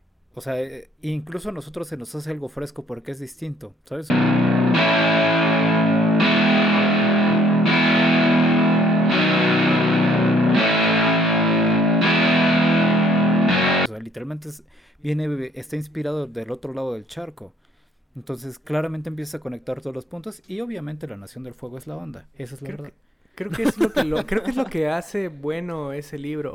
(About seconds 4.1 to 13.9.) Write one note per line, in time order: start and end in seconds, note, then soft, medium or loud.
4.10 4.71 B2 medium
4.10 4.72 D#3 loud
4.10 4.72 F#3 medium
4.10 4.73 B3 loud
4.10 4.74 D#4 loud
4.74 6.18 A2 medium
4.74 6.20 E3 medium
4.74 6.19 A3 loud
4.74 6.20 C#4 loud
4.78 6.24 E4 loud
6.20 7.64 E3 loud
6.20 7.65 G#3 loud
6.20 7.69 B3 loud
6.25 7.67 E4 loud
7.66 9.10 E3 loud
7.66 9.11 G#3 loud
7.70 9.12 B3 loud
7.70 9.13 E4 loud
9.10 10.55 B2 loud
9.10 10.56 D#3 medium
9.10 10.56 F#3 loud
9.10 10.57 B3 loud
9.14 10.57 D#4 loud
10.56 12.01 A2 medium
10.56 12.01 E3 medium
10.56 12.02 A3 loud
10.56 12.02 C#4 loud
10.61 12.03 E4 loud
12.02 13.46 E3 loud
12.02 13.47 G#3 loud
12.02 13.48 B3 loud
12.06 13.48 E4 loud
13.49 13.86 F#2 loud
13.49 13.86 C#3 loud
13.49 13.86 F#3 loud
13.53 13.86 A#3 loud
13.53 13.86 C#4 loud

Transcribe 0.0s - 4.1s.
o sea, eh, incluso a nosotros se nos hace algo fresco porque es distinto, ¿sabes?